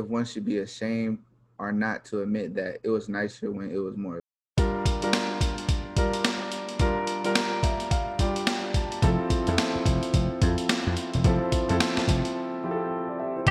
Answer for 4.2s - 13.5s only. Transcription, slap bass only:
9.03 F1
9.31 muted slap bass stroke
9.48 F2
9.75 muted slap bass stroke
9.86 F1
10.14 F1
10.42 F2
10.87 F2
11.14 E1
11.25 F1
11.53 muted slap bass stroke
11.70 F2
11.97 muted slap bass stroke
12.08 F1
13.47 G1

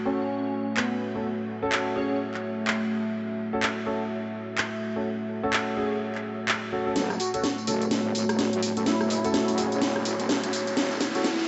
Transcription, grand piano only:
0.05 C#4 F#4 A4
1.15 C#4 F#4 A4
1.62 C#4 F#4 A4
1.96 C#4 F#4 G#4
3.53 C#4 F#4 A4
3.86 C#4 F#4 A4
4.96 C#4 F#4 A4
5.43 C#4 F#4 A4
5.77 C#4 F#4 G#4
6.72 C#4 F#4 A4
6.86 C#4 F#4 A4
7.34 C#4 F#4 A4
7.67 C#4 F#4 A4
8.77 C#4 F#4 A4
9.25 C#4 F#4 A4
9.58 C#4 F#4 G#4
11.15 C#4 F#4 A4

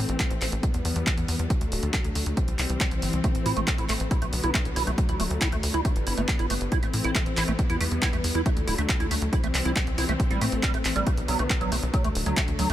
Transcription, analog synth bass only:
0.09 A1
0.31 A1
0.41 A1
0.52 A1
0.74 E2
0.85 E2
0.96 E2
1.17 E2
1.28 E2
1.39 E2
1.61 D2
1.72 D1
1.83 D2
2.04 D2
2.15 D2
2.26 D2
2.48 C2
2.59 C2
2.70 C2
2.91 C2
3.02 G1
3.13 C2
3.35 A1
3.46 A2
3.57 A1
3.78 A1
3.89 A1
4.00 A1
4.22 B1
4.33 B1
4.44 B1
4.65 B1
4.76 B1
4.87 B1
5.09 D2
5.20 D1
5.31 D2
5.52 D2
5.63 D2
5.74 D2
5.96 G1
6.07 G1
6.17 G1
6.39 G1
6.50 G1
6.61 G1
6.83 A1
6.94 A2
7.04 A1
7.26 A1
7.37 A1
7.48 A1
7.70 E2
7.81 E2
7.91 E2
8.13 E2
8.24 E2
8.35 E2
8.56 D2
8.67 D1
8.78 D2
9.00 D2
9.11 D2
9.22 D2
9.43 C2
9.54 C2
9.65 C2
9.87 C2
9.98 C2
10.09 C2
10.30 A1
10.41 A2
10.52 A1
10.74 A1
10.85 A1
10.96 A1
11.17 B1
11.28 B1
11.39 B1
11.61 B1
11.72 B1
11.83 B1
12.04 D2
12.15 D1
12.26 D2
12.48 D2
12.59 D2

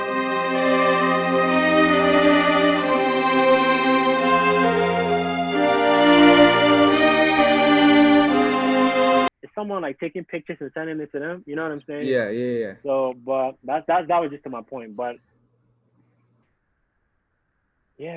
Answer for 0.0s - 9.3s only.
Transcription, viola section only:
Already playing: G4
0.09 C5
0.56 D5
1.02 D#5
2.83 C5
4.19 G#4 C5
4.64 A#4
5.09 G#4
5.54 G4 A#4
6.00 F4
6.47 G4
6.93 G4
8.32 G#4
8.78 G#4
9.24 G4

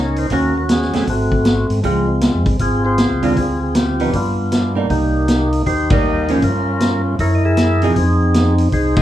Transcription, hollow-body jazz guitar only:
0.31 D#3 A#3 C#4 F#4
0.93 F#3 A3 C4
1.84 F3 G#3 C4
3.22 D3 G#3 C4 F4
4.00 F3 B3 D#4
4.75 G3 A#3 D#4
5.91 G3 A#3 D#4
6.29 F3 A#3 C#4
7.83 F3 C4 D#4 G#4

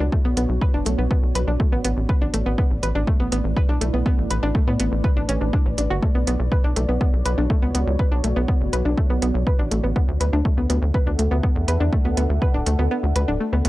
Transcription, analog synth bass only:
0.24 B1
0.37 B1
0.49 B1
0.74 F#1
0.86 B1
0.98 B1
1.23 B1
1.35 B1
1.47 B1
1.72 A1
1.84 A1
1.97 A1
2.21 A1
2.34 A1
2.46 A1
2.71 A1
2.83 A1
2.95 A1
3.20 A1
3.32 A1
3.44 A1
3.69 B1
3.81 B1
3.93 B1
4.18 A1
4.30 A1
4.43 A1
4.67 A2
4.80 A1
4.92 A1
5.17 A1
5.29 A1
5.41 A1
5.66 A1
5.78 A1
5.90 G1
6.15 B1
6.27 B1
6.39 B1
6.64 B1
6.76 B1
6.89 B1
7.13 B1
7.25 B1
7.38 B1
7.62 C#2
7.75 C#2
7.87 C#2
8.11 B1
8.24 B1
8.36 B1
8.61 F#1
8.73 B1
8.85 B1
9.10 B1
9.22 B1
9.34 B1
9.59 A1
9.71 A1
9.84 A1
10.08 D2
10.20 D2
10.33 D2
10.57 D2
10.70 D2
10.82 D2
11.07 D2
11.19 D2
11.31 D2
11.56 E2
11.68 E2
11.80 E2
12.05 D2
12.17 D2
12.30 D2
12.54 D1
12.66 D2
12.79 D2
13.03 D2
13.16 D2
13.28 D1
13.53 D2
13.65 D2

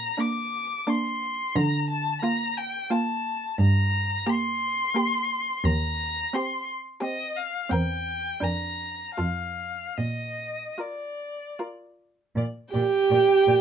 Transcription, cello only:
1.56 D3
3.59 G2
5.64 D#2
7.71 E2
8.42 F2
9.18 F2
9.98 A#2
12.36 A#2
12.74 A#2
13.11 A#2
13.47 A#2

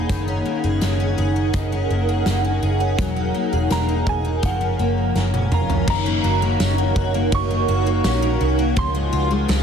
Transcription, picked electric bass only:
0.10 F#1
0.64 F#1
0.82 F#1
1.18 F#1
1.54 F#1
1.90 F#1
2.26 F#1
2.63 F#1
2.99 E1
3.53 E1
3.71 E1
4.07 E1
4.43 F#1
4.79 F#1
5.16 F#1
5.52 F1
5.88 F#1
6.24 F#1
6.60 F#1
6.96 F#1
7.32 F#1
7.69 F#1
8.05 A#1
8.41 C2
8.77 C#2
9.13 C#2
9.49 C#2

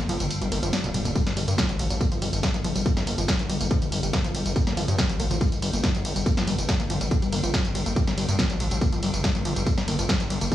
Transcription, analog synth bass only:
0.09 G1
0.20 G1
0.41 G1
0.52 G1
0.63 G1
0.84 D1
0.94 D1
1.05 D1
1.27 G1
1.37 G1
1.48 G2
1.69 A1
1.79 A1
1.91 A1
2.12 G1
2.22 G1
2.33 G1
2.54 G1
2.65 G1
2.76 G1
2.97 G1
3.07 G1
3.18 G1
3.39 G1
3.50 G1
3.61 G1
3.82 G1
3.92 G1
4.03 G1
4.24 G1
4.35 G1
4.46 G1
4.67 G1
4.77 G1
4.88 G2
5.10 A1
5.20 A1
5.31 A1
5.52 G1
5.62 G1
5.73 G1
5.95 G1
6.05 G1
6.16 G1
6.37 G1
6.47 G1
6.58 G1
6.80 G1
6.90 G1
7.01 G1
7.22 G1
7.33 G1
7.44 G1
7.65 G1
7.75 G1
7.86 G1
8.07 G1
8.18 G1
8.29 G2
8.50 A1
8.60 A1
8.71 A1
8.93 G1
9.03 G1
9.14 G1
9.35 G1
9.45 G1
9.56 G1
9.78 G1
9.88 G1
9.99 G1
10.20 G1
10.30 G1
10.41 G1

